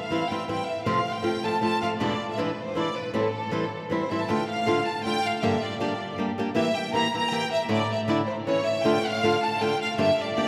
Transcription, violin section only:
0, 0, Header, 1, 2, 480
1, 0, Start_track
1, 0, Key_signature, 0, "minor"
1, 0, Tempo, 379747
1, 1091, Time_signature, 3, 2, 24, 8
1, 5418, Key_signature, -1, "minor"
1, 13245, End_track
2, 0, Start_track
2, 0, Title_t, "Violin section"
2, 0, Program_c, 0, 48
2, 28, Note_on_c, 0, 77, 79
2, 367, Note_off_c, 0, 77, 0
2, 388, Note_on_c, 0, 79, 73
2, 612, Note_off_c, 0, 79, 0
2, 633, Note_on_c, 0, 79, 74
2, 852, Note_on_c, 0, 76, 72
2, 861, Note_off_c, 0, 79, 0
2, 1073, Note_on_c, 0, 77, 75
2, 1083, Note_off_c, 0, 76, 0
2, 1422, Note_off_c, 0, 77, 0
2, 1457, Note_on_c, 0, 79, 84
2, 1822, Note_off_c, 0, 79, 0
2, 1840, Note_on_c, 0, 81, 84
2, 2045, Note_off_c, 0, 81, 0
2, 2060, Note_on_c, 0, 81, 90
2, 2292, Note_off_c, 0, 81, 0
2, 2309, Note_on_c, 0, 77, 80
2, 2409, Note_off_c, 0, 77, 0
2, 2547, Note_on_c, 0, 74, 75
2, 2880, Note_off_c, 0, 74, 0
2, 2924, Note_on_c, 0, 76, 72
2, 3015, Note_off_c, 0, 76, 0
2, 3040, Note_on_c, 0, 71, 68
2, 3279, Note_off_c, 0, 71, 0
2, 3317, Note_on_c, 0, 72, 74
2, 3514, Note_off_c, 0, 72, 0
2, 3530, Note_on_c, 0, 74, 85
2, 3764, Note_off_c, 0, 74, 0
2, 3766, Note_on_c, 0, 71, 76
2, 3979, Note_off_c, 0, 71, 0
2, 4010, Note_on_c, 0, 69, 75
2, 4904, Note_off_c, 0, 69, 0
2, 4965, Note_on_c, 0, 72, 72
2, 5191, Note_off_c, 0, 72, 0
2, 5200, Note_on_c, 0, 76, 74
2, 5357, Note_on_c, 0, 81, 56
2, 5366, Note_off_c, 0, 76, 0
2, 5415, Note_off_c, 0, 81, 0
2, 5416, Note_on_c, 0, 79, 83
2, 5673, Note_off_c, 0, 79, 0
2, 5692, Note_on_c, 0, 77, 87
2, 6131, Note_off_c, 0, 77, 0
2, 6157, Note_on_c, 0, 81, 86
2, 6381, Note_off_c, 0, 81, 0
2, 6388, Note_on_c, 0, 79, 105
2, 6621, Note_off_c, 0, 79, 0
2, 6662, Note_on_c, 0, 77, 86
2, 6868, Note_on_c, 0, 76, 81
2, 6872, Note_off_c, 0, 77, 0
2, 7118, Note_off_c, 0, 76, 0
2, 7141, Note_on_c, 0, 74, 74
2, 7340, Note_off_c, 0, 74, 0
2, 7355, Note_on_c, 0, 74, 62
2, 7790, Note_off_c, 0, 74, 0
2, 8290, Note_on_c, 0, 76, 90
2, 8527, Note_off_c, 0, 76, 0
2, 8553, Note_on_c, 0, 79, 82
2, 8773, Note_off_c, 0, 79, 0
2, 8785, Note_on_c, 0, 82, 96
2, 9014, Note_off_c, 0, 82, 0
2, 9060, Note_on_c, 0, 82, 95
2, 9250, Note_off_c, 0, 82, 0
2, 9272, Note_on_c, 0, 79, 109
2, 9513, Note_off_c, 0, 79, 0
2, 9518, Note_on_c, 0, 76, 82
2, 9718, Note_off_c, 0, 76, 0
2, 9759, Note_on_c, 0, 74, 84
2, 9981, Note_off_c, 0, 74, 0
2, 10027, Note_on_c, 0, 76, 73
2, 10118, Note_off_c, 0, 76, 0
2, 10234, Note_on_c, 0, 74, 76
2, 10343, Note_off_c, 0, 74, 0
2, 10459, Note_on_c, 0, 72, 79
2, 10561, Note_off_c, 0, 72, 0
2, 10703, Note_on_c, 0, 73, 92
2, 10937, Note_off_c, 0, 73, 0
2, 10968, Note_on_c, 0, 76, 87
2, 11185, Note_off_c, 0, 76, 0
2, 11191, Note_on_c, 0, 79, 90
2, 11441, Note_off_c, 0, 79, 0
2, 11456, Note_on_c, 0, 77, 100
2, 11926, Note_off_c, 0, 77, 0
2, 11943, Note_on_c, 0, 81, 90
2, 12153, Note_off_c, 0, 81, 0
2, 12164, Note_on_c, 0, 79, 95
2, 12406, Note_off_c, 0, 79, 0
2, 12416, Note_on_c, 0, 77, 84
2, 12612, Note_off_c, 0, 77, 0
2, 12630, Note_on_c, 0, 76, 91
2, 12859, Note_off_c, 0, 76, 0
2, 12899, Note_on_c, 0, 74, 82
2, 13101, Note_off_c, 0, 74, 0
2, 13116, Note_on_c, 0, 74, 90
2, 13245, Note_off_c, 0, 74, 0
2, 13245, End_track
0, 0, End_of_file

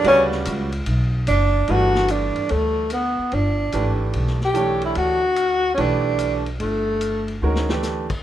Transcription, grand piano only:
0, 0, Header, 1, 2, 480
1, 0, Start_track
1, 0, Tempo, 409836
1, 52, Time_signature, 4, 2, 24, 8
1, 9628, End_track
2, 0, Start_track
2, 0, Title_t, "Grand piano"
2, 0, Program_c, 0, 0
2, 46, Note_on_c, 0, 55, 78
2, 54, Note_on_c, 0, 49, 67
2, 59, Note_on_c, 0, 66, 72
2, 64, Note_on_c, 0, 71, 69
2, 71, Note_on_c, 0, 74, 83
2, 782, Note_off_c, 0, 55, 0
2, 786, Note_off_c, 0, 49, 0
2, 789, Note_off_c, 0, 66, 0
2, 791, Note_off_c, 0, 71, 0
2, 795, Note_off_c, 0, 74, 0
2, 1975, Note_on_c, 0, 52, 66
2, 1978, Note_on_c, 0, 57, 59
2, 1981, Note_on_c, 0, 62, 55
2, 1992, Note_on_c, 0, 55, 50
2, 1995, Note_on_c, 0, 71, 66
2, 3314, Note_off_c, 0, 52, 0
2, 3316, Note_off_c, 0, 57, 0
2, 3317, Note_off_c, 0, 62, 0
2, 3323, Note_off_c, 0, 55, 0
2, 3324, Note_off_c, 0, 71, 0
2, 4369, Note_on_c, 0, 57, 53
2, 4370, Note_on_c, 0, 52, 54
2, 4376, Note_on_c, 0, 62, 48
2, 4379, Note_on_c, 0, 67, 50
2, 4387, Note_on_c, 0, 71, 60
2, 5104, Note_off_c, 0, 57, 0
2, 5105, Note_off_c, 0, 52, 0
2, 5108, Note_off_c, 0, 62, 0
2, 5109, Note_off_c, 0, 67, 0
2, 5113, Note_off_c, 0, 71, 0
2, 5313, Note_on_c, 0, 52, 64
2, 5318, Note_on_c, 0, 57, 56
2, 5323, Note_on_c, 0, 62, 58
2, 5324, Note_on_c, 0, 67, 51
2, 5331, Note_on_c, 0, 73, 64
2, 6057, Note_off_c, 0, 52, 0
2, 6059, Note_off_c, 0, 57, 0
2, 6062, Note_off_c, 0, 62, 0
2, 6063, Note_off_c, 0, 67, 0
2, 6066, Note_off_c, 0, 73, 0
2, 6761, Note_on_c, 0, 52, 66
2, 6764, Note_on_c, 0, 57, 63
2, 6770, Note_on_c, 0, 62, 56
2, 6777, Note_on_c, 0, 67, 57
2, 6777, Note_on_c, 0, 71, 75
2, 7502, Note_off_c, 0, 52, 0
2, 7503, Note_off_c, 0, 57, 0
2, 7506, Note_off_c, 0, 62, 0
2, 7510, Note_off_c, 0, 67, 0
2, 7510, Note_off_c, 0, 71, 0
2, 8690, Note_on_c, 0, 51, 59
2, 8703, Note_on_c, 0, 56, 59
2, 8704, Note_on_c, 0, 66, 58
2, 8706, Note_on_c, 0, 61, 54
2, 8712, Note_on_c, 0, 70, 66
2, 8979, Note_off_c, 0, 51, 0
2, 8985, Note_off_c, 0, 56, 0
2, 8986, Note_off_c, 0, 66, 0
2, 8987, Note_off_c, 0, 61, 0
2, 8990, Note_off_c, 0, 70, 0
2, 9003, Note_on_c, 0, 57, 55
2, 9004, Note_on_c, 0, 52, 57
2, 9009, Note_on_c, 0, 62, 51
2, 9021, Note_on_c, 0, 67, 52
2, 9024, Note_on_c, 0, 71, 62
2, 9424, Note_off_c, 0, 57, 0
2, 9425, Note_off_c, 0, 52, 0
2, 9427, Note_off_c, 0, 62, 0
2, 9433, Note_off_c, 0, 67, 0
2, 9434, Note_off_c, 0, 71, 0
2, 9628, End_track
0, 0, End_of_file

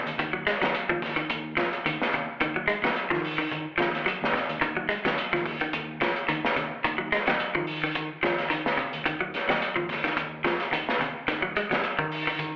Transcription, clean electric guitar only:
0, 0, Header, 1, 2, 480
1, 0, Start_track
1, 0, Tempo, 554529
1, 165, Time_signature, 4, 2, 24, 8
1, 10868, End_track
2, 0, Start_track
2, 0, Title_t, "Clean electric guitar"
2, 0, Program_c, 0, 27
2, 169, Note_on_c, 0, 51, 78
2, 236, Note_off_c, 0, 51, 0
2, 288, Note_on_c, 0, 54, 63
2, 347, Note_off_c, 0, 54, 0
2, 404, Note_on_c, 0, 56, 72
2, 473, Note_off_c, 0, 56, 0
2, 533, Note_on_c, 0, 54, 70
2, 660, Note_off_c, 0, 54, 0
2, 774, Note_on_c, 0, 53, 72
2, 900, Note_off_c, 0, 53, 0
2, 1006, Note_on_c, 0, 51, 71
2, 1135, Note_off_c, 0, 51, 0
2, 1358, Note_on_c, 0, 53, 73
2, 1486, Note_off_c, 0, 53, 0
2, 1609, Note_on_c, 0, 51, 76
2, 1735, Note_off_c, 0, 51, 0
2, 1853, Note_on_c, 0, 48, 70
2, 1978, Note_off_c, 0, 48, 0
2, 2089, Note_on_c, 0, 51, 85
2, 2157, Note_off_c, 0, 51, 0
2, 2217, Note_on_c, 0, 54, 61
2, 2275, Note_off_c, 0, 54, 0
2, 2316, Note_on_c, 0, 56, 75
2, 2387, Note_off_c, 0, 56, 0
2, 2457, Note_on_c, 0, 54, 67
2, 2583, Note_off_c, 0, 54, 0
2, 2687, Note_on_c, 0, 53, 72
2, 2816, Note_off_c, 0, 53, 0
2, 2928, Note_on_c, 0, 51, 69
2, 3056, Note_off_c, 0, 51, 0
2, 3269, Note_on_c, 0, 53, 72
2, 3400, Note_off_c, 0, 53, 0
2, 3514, Note_on_c, 0, 54, 80
2, 3644, Note_off_c, 0, 54, 0
2, 3752, Note_on_c, 0, 48, 74
2, 3882, Note_off_c, 0, 48, 0
2, 3993, Note_on_c, 0, 51, 82
2, 4065, Note_off_c, 0, 51, 0
2, 4126, Note_on_c, 0, 54, 62
2, 4187, Note_off_c, 0, 54, 0
2, 4231, Note_on_c, 0, 56, 69
2, 4304, Note_off_c, 0, 56, 0
2, 4371, Note_on_c, 0, 54, 66
2, 4499, Note_off_c, 0, 54, 0
2, 4613, Note_on_c, 0, 53, 70
2, 4740, Note_off_c, 0, 53, 0
2, 4858, Note_on_c, 0, 51, 66
2, 4983, Note_off_c, 0, 51, 0
2, 5207, Note_on_c, 0, 53, 70
2, 5333, Note_off_c, 0, 53, 0
2, 5441, Note_on_c, 0, 51, 74
2, 5568, Note_off_c, 0, 51, 0
2, 5682, Note_on_c, 0, 48, 73
2, 5809, Note_off_c, 0, 48, 0
2, 5924, Note_on_c, 0, 51, 84
2, 5993, Note_off_c, 0, 51, 0
2, 6044, Note_on_c, 0, 54, 62
2, 6105, Note_off_c, 0, 54, 0
2, 6166, Note_on_c, 0, 56, 70
2, 6234, Note_off_c, 0, 56, 0
2, 6298, Note_on_c, 0, 54, 62
2, 6424, Note_off_c, 0, 54, 0
2, 6536, Note_on_c, 0, 53, 69
2, 6662, Note_off_c, 0, 53, 0
2, 6783, Note_on_c, 0, 51, 67
2, 6907, Note_off_c, 0, 51, 0
2, 7123, Note_on_c, 0, 53, 72
2, 7249, Note_off_c, 0, 53, 0
2, 7358, Note_on_c, 0, 51, 79
2, 7486, Note_off_c, 0, 51, 0
2, 7595, Note_on_c, 0, 48, 74
2, 7724, Note_off_c, 0, 48, 0
2, 7838, Note_on_c, 0, 51, 77
2, 7908, Note_off_c, 0, 51, 0
2, 7969, Note_on_c, 0, 54, 63
2, 8028, Note_off_c, 0, 54, 0
2, 8214, Note_on_c, 0, 54, 67
2, 8340, Note_off_c, 0, 54, 0
2, 8446, Note_on_c, 0, 53, 68
2, 8574, Note_off_c, 0, 53, 0
2, 8691, Note_on_c, 0, 51, 71
2, 8818, Note_off_c, 0, 51, 0
2, 9041, Note_on_c, 0, 53, 71
2, 9167, Note_off_c, 0, 53, 0
2, 9286, Note_on_c, 0, 51, 76
2, 9411, Note_off_c, 0, 51, 0
2, 9528, Note_on_c, 0, 48, 75
2, 9653, Note_off_c, 0, 48, 0
2, 9764, Note_on_c, 0, 51, 82
2, 9832, Note_off_c, 0, 51, 0
2, 9889, Note_on_c, 0, 54, 67
2, 9948, Note_off_c, 0, 54, 0
2, 10012, Note_on_c, 0, 56, 70
2, 10078, Note_off_c, 0, 56, 0
2, 10137, Note_on_c, 0, 54, 65
2, 10262, Note_off_c, 0, 54, 0
2, 10375, Note_on_c, 0, 51, 69
2, 10501, Note_off_c, 0, 51, 0
2, 10624, Note_on_c, 0, 51, 74
2, 10747, Note_off_c, 0, 51, 0
2, 10868, End_track
0, 0, End_of_file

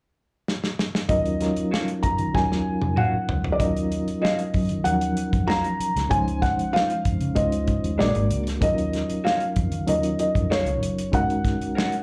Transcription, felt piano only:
0, 0, Header, 1, 2, 480
1, 0, Start_track
1, 0, Tempo, 626959
1, 837, Time_signature, 4, 2, 24, 8
1, 9207, End_track
2, 0, Start_track
2, 0, Title_t, "Felt piano"
2, 0, Program_c, 0, 0
2, 832, Note_on_c, 0, 75, 90
2, 1284, Note_off_c, 0, 75, 0
2, 1552, Note_on_c, 0, 82, 80
2, 1797, Note_on_c, 0, 80, 88
2, 1801, Note_off_c, 0, 82, 0
2, 2278, Note_on_c, 0, 78, 69
2, 2291, Note_off_c, 0, 80, 0
2, 2612, Note_off_c, 0, 78, 0
2, 2698, Note_on_c, 0, 74, 66
2, 2752, Note_on_c, 0, 75, 82
2, 2754, Note_off_c, 0, 74, 0
2, 3216, Note_off_c, 0, 75, 0
2, 3227, Note_on_c, 0, 75, 81
2, 3681, Note_off_c, 0, 75, 0
2, 3707, Note_on_c, 0, 78, 79
2, 4192, Note_on_c, 0, 82, 96
2, 4206, Note_off_c, 0, 78, 0
2, 4675, Note_on_c, 0, 80, 100
2, 4688, Note_off_c, 0, 82, 0
2, 4914, Note_on_c, 0, 78, 79
2, 4922, Note_off_c, 0, 80, 0
2, 5138, Note_off_c, 0, 78, 0
2, 5153, Note_on_c, 0, 77, 93
2, 5631, Note_on_c, 0, 75, 85
2, 5649, Note_off_c, 0, 77, 0
2, 6117, Note_on_c, 0, 74, 78
2, 6128, Note_off_c, 0, 75, 0
2, 6452, Note_off_c, 0, 74, 0
2, 6604, Note_on_c, 0, 75, 94
2, 7079, Note_on_c, 0, 77, 78
2, 7095, Note_off_c, 0, 75, 0
2, 7565, Note_on_c, 0, 75, 73
2, 7573, Note_off_c, 0, 77, 0
2, 7793, Note_off_c, 0, 75, 0
2, 7805, Note_on_c, 0, 75, 70
2, 8025, Note_off_c, 0, 75, 0
2, 8048, Note_on_c, 0, 73, 77
2, 8531, Note_on_c, 0, 78, 78
2, 8538, Note_off_c, 0, 73, 0
2, 9207, Note_off_c, 0, 78, 0
2, 9207, End_track
0, 0, End_of_file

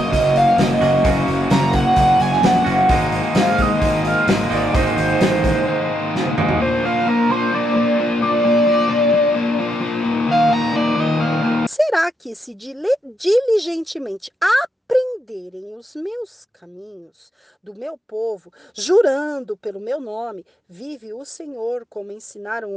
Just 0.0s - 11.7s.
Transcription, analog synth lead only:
0, 0, Header, 1, 2, 480
1, 0, Start_track
1, 0, Tempo, 461894
1, 1096, Time_signature, 4, 2, 24, 8
1, 12125, End_track
2, 0, Start_track
2, 0, Title_t, "Analog synth lead"
2, 0, Program_c, 0, 81
2, 0, Note_on_c, 0, 75, 108
2, 389, Note_on_c, 0, 77, 96
2, 404, Note_off_c, 0, 75, 0
2, 648, Note_on_c, 0, 75, 78
2, 663, Note_off_c, 0, 77, 0
2, 1112, Note_off_c, 0, 75, 0
2, 1568, Note_on_c, 0, 82, 101
2, 1818, Note_on_c, 0, 78, 105
2, 1834, Note_off_c, 0, 82, 0
2, 2303, Note_on_c, 0, 80, 93
2, 2319, Note_off_c, 0, 78, 0
2, 2554, Note_on_c, 0, 78, 76
2, 2569, Note_off_c, 0, 80, 0
2, 3026, Note_off_c, 0, 78, 0
2, 3530, Note_on_c, 0, 77, 103
2, 3763, Note_on_c, 0, 75, 114
2, 3779, Note_off_c, 0, 77, 0
2, 4233, Note_on_c, 0, 77, 97
2, 4249, Note_off_c, 0, 75, 0
2, 4482, Note_on_c, 0, 75, 90
2, 4498, Note_off_c, 0, 77, 0
2, 4706, Note_off_c, 0, 75, 0
2, 4712, Note_on_c, 0, 74, 84
2, 4929, Note_off_c, 0, 74, 0
2, 4940, Note_on_c, 0, 72, 92
2, 6579, Note_off_c, 0, 72, 0
2, 6873, Note_on_c, 0, 72, 102
2, 7090, Note_off_c, 0, 72, 0
2, 7123, Note_on_c, 0, 77, 110
2, 7361, Note_on_c, 0, 70, 94
2, 7376, Note_off_c, 0, 77, 0
2, 7599, Note_on_c, 0, 72, 102
2, 7615, Note_off_c, 0, 70, 0
2, 7839, Note_on_c, 0, 74, 87
2, 7854, Note_off_c, 0, 72, 0
2, 8309, Note_off_c, 0, 74, 0
2, 8542, Note_on_c, 0, 74, 125
2, 9939, Note_off_c, 0, 74, 0
2, 10716, Note_on_c, 0, 77, 106
2, 10942, Note_on_c, 0, 82, 108
2, 10958, Note_off_c, 0, 77, 0
2, 11181, Note_on_c, 0, 74, 96
2, 11197, Note_off_c, 0, 82, 0
2, 11431, Note_on_c, 0, 75, 103
2, 11446, Note_off_c, 0, 74, 0
2, 11644, Note_on_c, 0, 77, 86
2, 11660, Note_off_c, 0, 75, 0
2, 12125, Note_off_c, 0, 77, 0
2, 12125, End_track
0, 0, End_of_file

